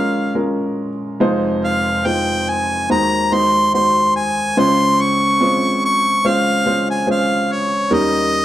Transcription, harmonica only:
0.00 0.35 F5 medium
1.64 2.08 F5 medium
2.06 2.50 G5 medium
2.49 2.90 G#5 medium
2.91 3.35 A#5 medium
3.33 3.74 C6 medium
3.74 4.12 C6 medium
4.16 4.60 G#5 medium
4.59 5.02 C6 medium
5.01 5.83 C#6 medium
5.85 6.29 C#6 medium
6.27 6.88 F5 medium
6.90 7.07 G#5 medium
7.11 7.53 F5 medium
7.52 7.95 C#5 medium
7.94 8.44 D#5 medium

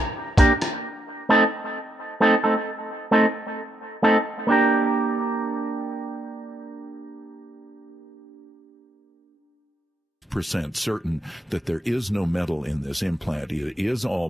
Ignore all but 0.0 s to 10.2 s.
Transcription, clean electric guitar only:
0.37 0.51 A#3 medium
0.37 0.51 D4 medium
0.37 0.52 G4 medium
0.37 0.52 A#4 medium
1.29 1.42 A3 medium
1.29 1.43 C4 medium
1.29 1.43 D#4 loud
1.29 1.43 A4 loud
2.20 2.34 A3 medium
2.20 2.34 C4 medium
2.20 2.34 D#4 medium
2.20 2.35 A4 medium
2.44 2.55 A3 soft
2.44 2.54 C4 medium
2.44 2.54 D#4 soft
2.44 2.54 A4 medium
3.11 3.25 A3 medium
3.11 3.25 C4 medium
3.11 3.25 D#4 medium
3.11 3.26 A4 medium
4.03 4.16 A3 medium
4.03 4.16 C4 medium
4.03 4.17 D#4 medium
4.03 4.17 A4 medium
4.47 9.34 A#3 medium
4.47 9.36 D4 medium
4.47 9.37 G4 medium
4.52 9.39 A#4 medium

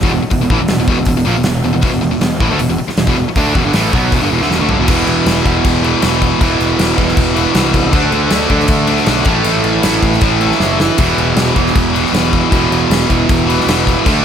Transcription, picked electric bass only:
0.03 0.12 E1 medium
0.12 0.21 E1 medium
0.22 muted picked electric bass stroke soft
0.32 0.40 E1 medium
0.41 0.49 E1 medium
0.50 0.59 A1 loud
0.60 0.69 E1 medium
0.70 0.79 E1 medium
0.80 0.87 E1 medium
0.87 0.97 E1 medium
0.99 1.06 E1 medium
1.06 1.16 E1 medium
1.18 1.27 E1 medium
1.27 1.36 A#1 loud
1.37 1.46 E1 medium
1.46 1.64 E1 medium
1.65 1.73 E1 medium
1.74 1.82 E1 medium
1.83 1.92 E1 loud
1.94 2.02 E1 medium
2.03 2.11 E1 medium
2.12 2.21 E1 medium
2.23 2.40 E1 medium
2.40 2.50 A1 medium
2.51 2.59 D2 loud
2.59 2.68 E1 medium
2.69 2.78 E1 medium
2.80 muted picked electric bass stroke soft
2.88 muted picked electric bass stroke soft
2.97 3.07 E1 medium
3.07 3.16 E1 medium
3.18 3.27 E1 medium
3.28 muted picked electric bass stroke soft
3.36 3.54 D2 medium
3.55 3.64 E1 loud
3.65 3.74 G1 medium
3.74 3.92 A1 loud
3.93 4.11 B1 loud
4.12 4.21 E1 loud
4.21 4.30 G1 medium
4.31 4.40 E1 loud
4.40 4.49 D2 medium
4.50 4.59 E1 medium
4.60 4.68 D2 loud
4.69 4.78 G1 loud
4.79 4.88 E1 medium
4.88 5.02 E1 loud
5.07 5.21 E1 loud
5.26 5.40 E1 loud
5.45 5.59 E1 medium
5.65 5.93 E1 loud
6.03 6.30 E1 loud
6.41 6.55 E1 loud
6.60 6.73 E1 medium
6.78 6.92 E1 loud
6.98 7.12 E1 loud
7.17 7.45 E1 loud
7.55 7.93 C2 loud
7.93 8.07 D2 medium
8.12 8.26 D2 medium
8.31 8.45 D2 medium
8.50 8.64 D2 medium
8.68 8.96 D2 loud
9.07 9.21 B1 loud
9.26 9.40 A1 loud
9.45 9.59 A1 loud
9.65 9.78 A1 medium
9.84 9.98 A1 loud
10.02 10.16 A1 loud
10.22 10.50 A1 medium
10.60 10.88 F#1 medium
10.99 11.13 E1 loud
11.18 11.32 E1 medium
11.37 11.51 E1 loud
11.56 11.70 E1 medium
11.76 12.04 E1 loud
12.13 12.41 E1 medium
12.52 12.66 E1 loud
12.70 12.85 E1 medium
12.90 13.04 E1 loud
13.10 13.24 E1 medium
13.30 13.58 E1 loud
13.67 13.95 E1 medium
14.06 14.20 D2 medium

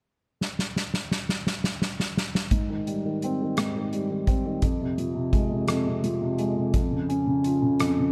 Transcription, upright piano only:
2.52 3.57 G#2 soft
2.69 3.03 D#3 soft
2.87 3.91 G3 soft
3.05 3.40 D#3 soft
3.24 4.26 C4 soft
3.42 3.74 D#3 soft
3.58 4.60 G#2 soft
3.76 4.08 D#3 soft
3.93 4.61 G3 soft
4.09 4.44 D#3 soft
4.27 4.62 C4 soft
4.46 4.63 D#3 soft
4.63 5.66 F2 medium
4.81 5.13 C3 soft
4.97 6.02 F3 soft
5.15 5.49 C3 soft
5.33 6.37 G#3 soft
5.51 5.84 C3 soft
5.68 6.71 F2 soft
5.86 6.20 C3 soft
6.04 6.72 F3 soft
6.21 6.55 C3 soft
6.39 6.73 G#3 soft
6.56 6.74 C3 soft
6.74 7.78 F2 medium
6.91 7.25 C#3 soft
7.09 8.12 C#4 soft
7.26 7.61 C#3 soft
7.44 8.12 F4 soft
7.62 7.97 C#3 soft
7.80 8.12 F2 soft
7.98 8.12 C#3 soft

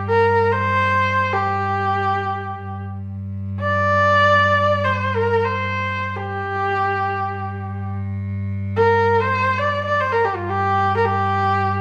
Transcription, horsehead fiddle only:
0.08 0.53 A#4 medium
0.52 1.34 C5 medium
1.33 2.81 G4 medium
3.60 4.86 D5 loud
4.84 5.17 C5 medium
5.15 5.46 A#4 medium
5.45 6.18 C5 medium
6.16 7.89 G4 medium
8.77 9.22 A#4 medium
9.20 9.60 C5 medium
9.58 9.84 D5 medium
9.85 10.02 D5 medium
10.00 10.14 C5 medium
10.12 10.26 A#4 medium
10.24 10.37 G4 medium
10.36 10.51 F4 medium
10.49 10.96 G4 medium
10.97 11.07 A#4 medium
11.05 11.81 G4 medium

